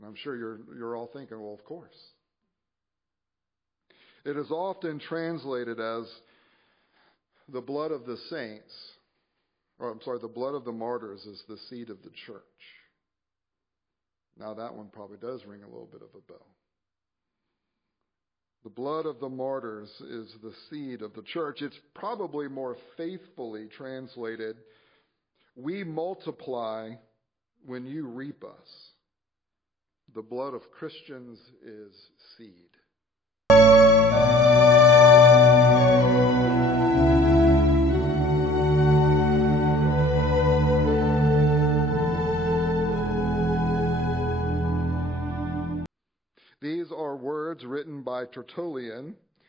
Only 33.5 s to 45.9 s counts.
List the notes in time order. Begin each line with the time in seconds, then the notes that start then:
Already playing: A1 A2 C#5 E5 A5 C#6
34.11 B1 B2 D5 F#5 A5 D6
35.77 C#5 C#6
36.00 B4 F#5 A5 B5
36.48 E4 E5
36.95 C#2 C#3
37.90 D2 D3 F#4 F#5 A5
39.87 B4 B5
40.86 A4 F#5 A5
41.87 E1 E2 A4 F#5 A5 B5
42.91 G#4 F#5 G#5 B5
44.48 D4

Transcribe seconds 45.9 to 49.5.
These are words written by Tertullian